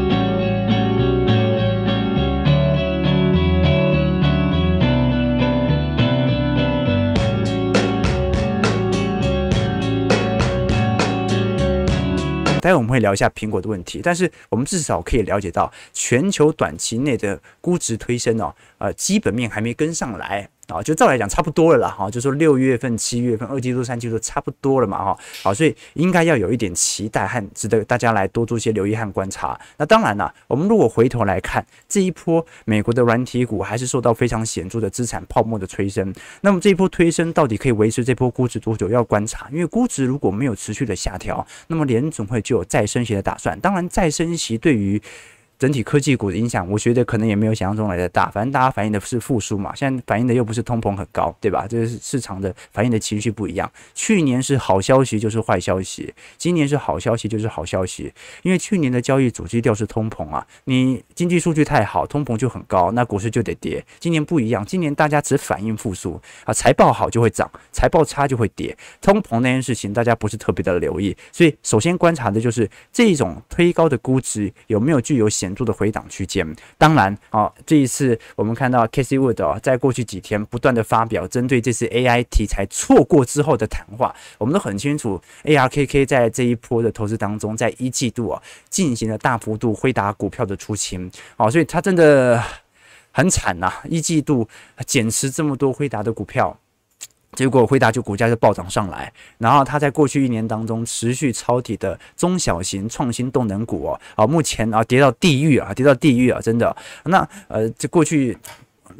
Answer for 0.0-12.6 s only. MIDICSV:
0, 0, Header, 1, 4, 480
1, 0, Start_track
1, 0, Tempo, 588235
1, 91, Time_signature, 4, 2, 24, 8
1, 10281, End_track
2, 0, Start_track
2, 0, Title_t, "Clean electric guitar"
2, 0, Program_c, 0, 27
2, 0, Note_on_c, 0, 61, 43
2, 0, Note_on_c, 0, 66, 51
2, 80, Note_on_c, 0, 45, 81
2, 83, Note_off_c, 0, 66, 0
2, 85, Note_off_c, 0, 61, 0
2, 86, Note_on_c, 0, 55, 81
2, 95, Note_on_c, 0, 61, 87
2, 98, Note_on_c, 0, 66, 83
2, 309, Note_off_c, 0, 66, 0
2, 319, Note_on_c, 0, 66, 51
2, 325, Note_off_c, 0, 45, 0
2, 325, Note_off_c, 0, 61, 0
2, 328, Note_off_c, 0, 55, 0
2, 335, Note_on_c, 0, 61, 44
2, 344, Note_on_c, 0, 55, 44
2, 556, Note_on_c, 0, 45, 61
2, 560, Note_off_c, 0, 55, 0
2, 565, Note_off_c, 0, 61, 0
2, 565, Note_off_c, 0, 66, 0
2, 570, Note_on_c, 0, 55, 62
2, 575, Note_on_c, 0, 61, 62
2, 581, Note_on_c, 0, 66, 67
2, 788, Note_off_c, 0, 66, 0
2, 798, Note_on_c, 0, 66, 47
2, 801, Note_off_c, 0, 61, 0
2, 803, Note_off_c, 0, 45, 0
2, 810, Note_off_c, 0, 55, 0
2, 811, Note_on_c, 0, 61, 47
2, 820, Note_on_c, 0, 55, 46
2, 1034, Note_off_c, 0, 55, 0
2, 1036, Note_on_c, 0, 45, 78
2, 1039, Note_off_c, 0, 61, 0
2, 1044, Note_off_c, 0, 66, 0
2, 1044, Note_on_c, 0, 55, 76
2, 1049, Note_on_c, 0, 61, 85
2, 1058, Note_on_c, 0, 66, 85
2, 1271, Note_off_c, 0, 66, 0
2, 1280, Note_on_c, 0, 66, 58
2, 1283, Note_off_c, 0, 45, 0
2, 1286, Note_off_c, 0, 61, 0
2, 1287, Note_off_c, 0, 55, 0
2, 1296, Note_on_c, 0, 61, 49
2, 1307, Note_on_c, 0, 55, 44
2, 1518, Note_off_c, 0, 55, 0
2, 1518, Note_on_c, 0, 45, 62
2, 1525, Note_off_c, 0, 66, 0
2, 1526, Note_off_c, 0, 61, 0
2, 1528, Note_on_c, 0, 55, 67
2, 1535, Note_on_c, 0, 61, 67
2, 1541, Note_on_c, 0, 66, 61
2, 1752, Note_off_c, 0, 66, 0
2, 1762, Note_on_c, 0, 66, 48
2, 1763, Note_off_c, 0, 45, 0
2, 1765, Note_off_c, 0, 61, 0
2, 1769, Note_off_c, 0, 55, 0
2, 1775, Note_on_c, 0, 61, 50
2, 1788, Note_on_c, 0, 55, 45
2, 2001, Note_on_c, 0, 50, 81
2, 2004, Note_off_c, 0, 55, 0
2, 2004, Note_off_c, 0, 61, 0
2, 2005, Note_off_c, 0, 66, 0
2, 2008, Note_on_c, 0, 54, 76
2, 2014, Note_on_c, 0, 61, 86
2, 2019, Note_on_c, 0, 64, 86
2, 2226, Note_off_c, 0, 64, 0
2, 2236, Note_on_c, 0, 64, 56
2, 2240, Note_off_c, 0, 61, 0
2, 2245, Note_off_c, 0, 50, 0
2, 2248, Note_off_c, 0, 54, 0
2, 2250, Note_on_c, 0, 61, 46
2, 2264, Note_on_c, 0, 54, 44
2, 2478, Note_on_c, 0, 50, 66
2, 2480, Note_off_c, 0, 54, 0
2, 2482, Note_off_c, 0, 64, 0
2, 2485, Note_off_c, 0, 61, 0
2, 2490, Note_on_c, 0, 54, 67
2, 2495, Note_on_c, 0, 61, 66
2, 2503, Note_on_c, 0, 64, 69
2, 2709, Note_off_c, 0, 64, 0
2, 2719, Note_on_c, 0, 64, 55
2, 2723, Note_off_c, 0, 50, 0
2, 2727, Note_off_c, 0, 61, 0
2, 2729, Note_off_c, 0, 54, 0
2, 2737, Note_on_c, 0, 61, 49
2, 2746, Note_on_c, 0, 54, 44
2, 2961, Note_off_c, 0, 54, 0
2, 2964, Note_off_c, 0, 64, 0
2, 2964, Note_on_c, 0, 50, 82
2, 2968, Note_off_c, 0, 61, 0
2, 2971, Note_on_c, 0, 54, 74
2, 2978, Note_on_c, 0, 61, 77
2, 2981, Note_on_c, 0, 64, 90
2, 3188, Note_off_c, 0, 64, 0
2, 3198, Note_on_c, 0, 64, 51
2, 3203, Note_off_c, 0, 61, 0
2, 3206, Note_off_c, 0, 50, 0
2, 3210, Note_off_c, 0, 54, 0
2, 3212, Note_on_c, 0, 61, 51
2, 3224, Note_on_c, 0, 54, 45
2, 3439, Note_on_c, 0, 50, 58
2, 3441, Note_off_c, 0, 54, 0
2, 3443, Note_off_c, 0, 64, 0
2, 3446, Note_off_c, 0, 61, 0
2, 3450, Note_on_c, 0, 54, 64
2, 3456, Note_on_c, 0, 61, 65
2, 3466, Note_on_c, 0, 64, 64
2, 3671, Note_off_c, 0, 64, 0
2, 3681, Note_on_c, 0, 64, 48
2, 3684, Note_off_c, 0, 50, 0
2, 3687, Note_off_c, 0, 61, 0
2, 3689, Note_off_c, 0, 54, 0
2, 3696, Note_on_c, 0, 61, 47
2, 3708, Note_on_c, 0, 54, 47
2, 3922, Note_on_c, 0, 48, 78
2, 3923, Note_off_c, 0, 54, 0
2, 3924, Note_off_c, 0, 64, 0
2, 3926, Note_on_c, 0, 52, 76
2, 3932, Note_off_c, 0, 61, 0
2, 3937, Note_on_c, 0, 59, 85
2, 3940, Note_on_c, 0, 62, 90
2, 4147, Note_off_c, 0, 62, 0
2, 4157, Note_on_c, 0, 62, 51
2, 4164, Note_off_c, 0, 59, 0
2, 4165, Note_off_c, 0, 48, 0
2, 4167, Note_off_c, 0, 52, 0
2, 4173, Note_on_c, 0, 59, 47
2, 4185, Note_on_c, 0, 52, 45
2, 4396, Note_on_c, 0, 48, 58
2, 4398, Note_off_c, 0, 52, 0
2, 4402, Note_off_c, 0, 62, 0
2, 4408, Note_off_c, 0, 59, 0
2, 4408, Note_on_c, 0, 52, 63
2, 4417, Note_on_c, 0, 59, 64
2, 4425, Note_on_c, 0, 62, 65
2, 4627, Note_off_c, 0, 62, 0
2, 4637, Note_on_c, 0, 62, 49
2, 4639, Note_off_c, 0, 59, 0
2, 4642, Note_off_c, 0, 48, 0
2, 4648, Note_off_c, 0, 52, 0
2, 4649, Note_on_c, 0, 59, 45
2, 4662, Note_on_c, 0, 52, 41
2, 4875, Note_off_c, 0, 52, 0
2, 4878, Note_on_c, 0, 48, 76
2, 4880, Note_off_c, 0, 59, 0
2, 4882, Note_off_c, 0, 62, 0
2, 4885, Note_on_c, 0, 52, 84
2, 4890, Note_on_c, 0, 59, 80
2, 4897, Note_on_c, 0, 62, 76
2, 5109, Note_off_c, 0, 62, 0
2, 5119, Note_on_c, 0, 62, 48
2, 5120, Note_off_c, 0, 59, 0
2, 5123, Note_off_c, 0, 48, 0
2, 5126, Note_off_c, 0, 52, 0
2, 5130, Note_on_c, 0, 59, 47
2, 5140, Note_on_c, 0, 52, 48
2, 5351, Note_on_c, 0, 48, 56
2, 5355, Note_off_c, 0, 52, 0
2, 5360, Note_off_c, 0, 59, 0
2, 5363, Note_off_c, 0, 62, 0
2, 5365, Note_on_c, 0, 52, 60
2, 5370, Note_on_c, 0, 59, 64
2, 5378, Note_on_c, 0, 62, 60
2, 5584, Note_off_c, 0, 62, 0
2, 5593, Note_on_c, 0, 62, 50
2, 5598, Note_off_c, 0, 59, 0
2, 5600, Note_off_c, 0, 48, 0
2, 5606, Note_off_c, 0, 52, 0
2, 5607, Note_on_c, 0, 59, 46
2, 5619, Note_on_c, 0, 52, 44
2, 5835, Note_on_c, 0, 45, 76
2, 5836, Note_off_c, 0, 52, 0
2, 5839, Note_on_c, 0, 55, 80
2, 5841, Note_off_c, 0, 59, 0
2, 5841, Note_off_c, 0, 62, 0
2, 5845, Note_on_c, 0, 61, 81
2, 5849, Note_on_c, 0, 66, 83
2, 6064, Note_off_c, 0, 66, 0
2, 6074, Note_on_c, 0, 66, 51
2, 6080, Note_off_c, 0, 61, 0
2, 6081, Note_off_c, 0, 45, 0
2, 6084, Note_off_c, 0, 55, 0
2, 6090, Note_on_c, 0, 61, 46
2, 6101, Note_on_c, 0, 55, 41
2, 6317, Note_on_c, 0, 45, 57
2, 6320, Note_off_c, 0, 55, 0
2, 6321, Note_off_c, 0, 66, 0
2, 6329, Note_off_c, 0, 61, 0
2, 6330, Note_on_c, 0, 55, 68
2, 6338, Note_on_c, 0, 61, 67
2, 6347, Note_on_c, 0, 66, 68
2, 6546, Note_off_c, 0, 66, 0
2, 6556, Note_on_c, 0, 66, 51
2, 6558, Note_off_c, 0, 61, 0
2, 6562, Note_off_c, 0, 45, 0
2, 6568, Note_on_c, 0, 61, 48
2, 6569, Note_off_c, 0, 55, 0
2, 6580, Note_on_c, 0, 55, 45
2, 6794, Note_off_c, 0, 55, 0
2, 6795, Note_on_c, 0, 45, 72
2, 6797, Note_off_c, 0, 61, 0
2, 6802, Note_off_c, 0, 66, 0
2, 6804, Note_on_c, 0, 55, 80
2, 6807, Note_on_c, 0, 61, 77
2, 6813, Note_on_c, 0, 66, 79
2, 7025, Note_off_c, 0, 66, 0
2, 7034, Note_on_c, 0, 66, 55
2, 7038, Note_off_c, 0, 61, 0
2, 7041, Note_off_c, 0, 45, 0
2, 7046, Note_off_c, 0, 55, 0
2, 7048, Note_on_c, 0, 61, 52
2, 7060, Note_on_c, 0, 55, 44
2, 7273, Note_off_c, 0, 55, 0
2, 7277, Note_on_c, 0, 45, 63
2, 7281, Note_off_c, 0, 66, 0
2, 7283, Note_off_c, 0, 61, 0
2, 7283, Note_on_c, 0, 55, 56
2, 7293, Note_on_c, 0, 61, 60
2, 7301, Note_on_c, 0, 66, 63
2, 7506, Note_off_c, 0, 66, 0
2, 7516, Note_on_c, 0, 66, 55
2, 7520, Note_off_c, 0, 61, 0
2, 7523, Note_off_c, 0, 45, 0
2, 7525, Note_off_c, 0, 55, 0
2, 7530, Note_on_c, 0, 61, 50
2, 7544, Note_on_c, 0, 55, 43
2, 7759, Note_off_c, 0, 55, 0
2, 7762, Note_off_c, 0, 66, 0
2, 7763, Note_on_c, 0, 45, 84
2, 7767, Note_off_c, 0, 61, 0
2, 7769, Note_on_c, 0, 55, 77
2, 7777, Note_on_c, 0, 61, 79
2, 7779, Note_on_c, 0, 66, 91
2, 7988, Note_off_c, 0, 66, 0
2, 7998, Note_on_c, 0, 66, 55
2, 8002, Note_off_c, 0, 61, 0
2, 8005, Note_off_c, 0, 45, 0
2, 8009, Note_off_c, 0, 55, 0
2, 8012, Note_on_c, 0, 61, 54
2, 8024, Note_on_c, 0, 55, 45
2, 8238, Note_on_c, 0, 45, 63
2, 8239, Note_off_c, 0, 55, 0
2, 8243, Note_off_c, 0, 66, 0
2, 8249, Note_on_c, 0, 55, 59
2, 8250, Note_off_c, 0, 61, 0
2, 8259, Note_on_c, 0, 61, 64
2, 8261, Note_on_c, 0, 66, 70
2, 8470, Note_off_c, 0, 66, 0
2, 8480, Note_on_c, 0, 66, 50
2, 8483, Note_off_c, 0, 45, 0
2, 8483, Note_off_c, 0, 61, 0
2, 8489, Note_off_c, 0, 55, 0
2, 8493, Note_on_c, 0, 61, 50
2, 8508, Note_on_c, 0, 55, 45
2, 8721, Note_off_c, 0, 55, 0
2, 8724, Note_off_c, 0, 66, 0
2, 8726, Note_on_c, 0, 45, 76
2, 8727, Note_off_c, 0, 61, 0
2, 8731, Note_on_c, 0, 55, 80
2, 8737, Note_on_c, 0, 61, 83
2, 8745, Note_on_c, 0, 66, 89
2, 8959, Note_off_c, 0, 66, 0
2, 8968, Note_off_c, 0, 45, 0
2, 8969, Note_on_c, 0, 66, 56
2, 8970, Note_off_c, 0, 55, 0
2, 8973, Note_off_c, 0, 61, 0
2, 8982, Note_on_c, 0, 61, 51
2, 8994, Note_on_c, 0, 55, 43
2, 9209, Note_off_c, 0, 66, 0
2, 9211, Note_on_c, 0, 45, 58
2, 9214, Note_off_c, 0, 55, 0
2, 9216, Note_off_c, 0, 61, 0
2, 9224, Note_on_c, 0, 55, 62
2, 9231, Note_on_c, 0, 61, 61
2, 9236, Note_on_c, 0, 66, 65
2, 9441, Note_off_c, 0, 66, 0
2, 9450, Note_off_c, 0, 45, 0
2, 9451, Note_on_c, 0, 66, 52
2, 9454, Note_off_c, 0, 61, 0
2, 9456, Note_off_c, 0, 55, 0
2, 9463, Note_on_c, 0, 61, 55
2, 9473, Note_on_c, 0, 55, 47
2, 9690, Note_off_c, 0, 66, 0
2, 9692, Note_on_c, 0, 50, 81
2, 9696, Note_off_c, 0, 61, 0
2, 9697, Note_off_c, 0, 55, 0
2, 9701, Note_on_c, 0, 54, 89
2, 9707, Note_on_c, 0, 61, 85
2, 9712, Note_on_c, 0, 64, 97
2, 9919, Note_off_c, 0, 64, 0
2, 9929, Note_on_c, 0, 64, 50
2, 9931, Note_off_c, 0, 50, 0
2, 9935, Note_off_c, 0, 54, 0
2, 9935, Note_off_c, 0, 61, 0
2, 9945, Note_on_c, 0, 61, 46
2, 9958, Note_on_c, 0, 54, 45
2, 10165, Note_off_c, 0, 54, 0
2, 10166, Note_on_c, 0, 50, 63
2, 10169, Note_off_c, 0, 64, 0
2, 10173, Note_off_c, 0, 61, 0
2, 10175, Note_on_c, 0, 54, 61
2, 10183, Note_on_c, 0, 61, 68
2, 10194, Note_on_c, 0, 64, 66
2, 10281, Note_off_c, 0, 50, 0
2, 10281, Note_off_c, 0, 54, 0
2, 10281, Note_off_c, 0, 61, 0
2, 10281, Note_off_c, 0, 64, 0
2, 10281, End_track
3, 0, Start_track
3, 0, Title_t, "Fingered electric bass"
3, 0, Program_c, 1, 33
3, 88, Note_on_c, 1, 33, 95
3, 776, Note_off_c, 1, 33, 0
3, 805, Note_on_c, 1, 35, 82
3, 999, Note_off_c, 1, 35, 0
3, 1046, Note_on_c, 1, 45, 92
3, 1240, Note_off_c, 1, 45, 0
3, 1291, Note_on_c, 1, 33, 76
3, 1674, Note_off_c, 1, 33, 0
3, 1766, Note_on_c, 1, 37, 85
3, 1959, Note_off_c, 1, 37, 0
3, 2002, Note_on_c, 1, 38, 92
3, 2693, Note_off_c, 1, 38, 0
3, 2724, Note_on_c, 1, 40, 85
3, 3014, Note_off_c, 1, 40, 0
3, 3203, Note_on_c, 1, 38, 90
3, 3397, Note_off_c, 1, 38, 0
3, 3443, Note_on_c, 1, 38, 78
3, 3637, Note_off_c, 1, 38, 0
3, 3687, Note_on_c, 1, 40, 80
3, 3879, Note_off_c, 1, 40, 0
3, 3926, Note_on_c, 1, 36, 86
3, 4614, Note_off_c, 1, 36, 0
3, 4642, Note_on_c, 1, 38, 86
3, 4889, Note_on_c, 1, 48, 98
3, 4901, Note_off_c, 1, 38, 0
3, 5123, Note_on_c, 1, 36, 82
3, 5135, Note_off_c, 1, 48, 0
3, 5509, Note_off_c, 1, 36, 0
3, 5605, Note_on_c, 1, 31, 75
3, 5798, Note_off_c, 1, 31, 0
3, 5843, Note_on_c, 1, 33, 92
3, 6533, Note_off_c, 1, 33, 0
3, 6559, Note_on_c, 1, 37, 84
3, 6851, Note_off_c, 1, 37, 0
3, 7040, Note_on_c, 1, 33, 81
3, 7235, Note_off_c, 1, 33, 0
3, 7284, Note_on_c, 1, 33, 79
3, 7478, Note_off_c, 1, 33, 0
3, 7523, Note_on_c, 1, 37, 80
3, 7717, Note_off_c, 1, 37, 0
3, 7764, Note_on_c, 1, 33, 96
3, 8454, Note_off_c, 1, 33, 0
3, 8483, Note_on_c, 1, 35, 84
3, 8677, Note_off_c, 1, 35, 0
3, 8723, Note_on_c, 1, 45, 89
3, 8917, Note_off_c, 1, 45, 0
3, 8970, Note_on_c, 1, 33, 74
3, 9354, Note_off_c, 1, 33, 0
3, 9449, Note_on_c, 1, 37, 86
3, 9641, Note_off_c, 1, 37, 0
3, 9690, Note_on_c, 1, 38, 89
3, 10281, Note_off_c, 1, 38, 0
3, 10281, End_track
4, 0, Start_track
4, 0, Title_t, "Drums"
4, 5840, Note_on_c, 9, 42, 65
4, 5843, Note_on_c, 9, 36, 100
4, 5922, Note_off_c, 9, 42, 0
4, 5925, Note_off_c, 9, 36, 0
4, 6081, Note_on_c, 9, 42, 47
4, 6162, Note_off_c, 9, 42, 0
4, 6318, Note_on_c, 9, 42, 62
4, 6322, Note_on_c, 9, 37, 82
4, 6399, Note_off_c, 9, 42, 0
4, 6404, Note_off_c, 9, 37, 0
4, 6561, Note_on_c, 9, 36, 86
4, 6567, Note_on_c, 9, 42, 46
4, 6570, Note_on_c, 9, 37, 79
4, 6643, Note_off_c, 9, 36, 0
4, 6649, Note_off_c, 9, 42, 0
4, 6652, Note_off_c, 9, 37, 0
4, 6802, Note_on_c, 9, 36, 81
4, 6805, Note_on_c, 9, 42, 54
4, 6884, Note_off_c, 9, 36, 0
4, 6886, Note_off_c, 9, 42, 0
4, 7048, Note_on_c, 9, 37, 86
4, 7051, Note_on_c, 9, 42, 51
4, 7129, Note_off_c, 9, 37, 0
4, 7132, Note_off_c, 9, 42, 0
4, 7282, Note_on_c, 9, 42, 66
4, 7364, Note_off_c, 9, 42, 0
4, 7527, Note_on_c, 9, 42, 41
4, 7608, Note_off_c, 9, 42, 0
4, 7765, Note_on_c, 9, 36, 92
4, 7765, Note_on_c, 9, 42, 64
4, 7847, Note_off_c, 9, 36, 0
4, 7847, Note_off_c, 9, 42, 0
4, 8009, Note_on_c, 9, 42, 47
4, 8091, Note_off_c, 9, 42, 0
4, 8240, Note_on_c, 9, 42, 64
4, 8245, Note_on_c, 9, 37, 85
4, 8322, Note_off_c, 9, 42, 0
4, 8326, Note_off_c, 9, 37, 0
4, 8483, Note_on_c, 9, 36, 83
4, 8489, Note_on_c, 9, 42, 45
4, 8492, Note_on_c, 9, 37, 88
4, 8565, Note_off_c, 9, 36, 0
4, 8571, Note_off_c, 9, 42, 0
4, 8573, Note_off_c, 9, 37, 0
4, 8725, Note_on_c, 9, 36, 79
4, 8728, Note_on_c, 9, 42, 59
4, 8807, Note_off_c, 9, 36, 0
4, 8809, Note_off_c, 9, 42, 0
4, 8971, Note_on_c, 9, 37, 86
4, 8974, Note_on_c, 9, 42, 54
4, 9053, Note_off_c, 9, 37, 0
4, 9056, Note_off_c, 9, 42, 0
4, 9207, Note_on_c, 9, 42, 66
4, 9289, Note_off_c, 9, 42, 0
4, 9449, Note_on_c, 9, 42, 44
4, 9531, Note_off_c, 9, 42, 0
4, 9691, Note_on_c, 9, 42, 62
4, 9692, Note_on_c, 9, 36, 97
4, 9772, Note_off_c, 9, 42, 0
4, 9773, Note_off_c, 9, 36, 0
4, 9933, Note_on_c, 9, 42, 52
4, 10015, Note_off_c, 9, 42, 0
4, 10165, Note_on_c, 9, 42, 63
4, 10170, Note_on_c, 9, 37, 85
4, 10247, Note_off_c, 9, 42, 0
4, 10251, Note_off_c, 9, 37, 0
4, 10281, End_track
0, 0, End_of_file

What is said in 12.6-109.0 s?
待会我们会聊一下苹果的问题，但是我们至少可以了解到，全球短期内的估值推升哦，呃，基本面还没跟上来。啊，就照来讲差不多了啦，哈，就说六月份、七月份、二季度、三季度差不多了嘛，哈，好，所以应该要有一点期待和值得大家来多做一些留意和观察。那当然了，我们如果回头来看这一波美国的软体股，还是受到非常显著的资产泡沫的催生。那么这一波推升到底可以维持这波估值多久？要观察，因为估值如果没有持续的下调，那么联总会就有再升息的打算。当然，再升息对于整体科技股的影响，我觉得可能也没有想象中来的大。反正大家反映的是复苏嘛，现在反映的又不是通膨很高，对吧？这是市场的反映的情绪不一样。去年是好消息就是坏消息，今年是好消息就是好消息。因为去年的交易主基调是通膨啊，你经济数据太好，通膨就很高，那股市就得跌。今年不一样，今年大家只反映复苏啊，财报好就会涨，财报差就会跌。通膨那件事情大家不是特别的留意，所以首先观察的就是这种推高的估值有没有具有显著的回档区间，当然啊，这一次我们看到 Casey Wood 啊，在过去几天不断的发表针对这次 AI 题材错过之后的谈话，我们都很清楚，ARKK 在这一波的投资当中，在一季度啊进行了大幅度辉达股票的出清，啊，所以他真的 很惨呐，一季度减持这么多辉达的股票。结果辉达就股价就暴涨上来，然后它在过去一年当中持续抄底的中小型创新动能股哦，啊，目前啊跌到地狱啊，跌到地狱啊，真的。那呃，这过去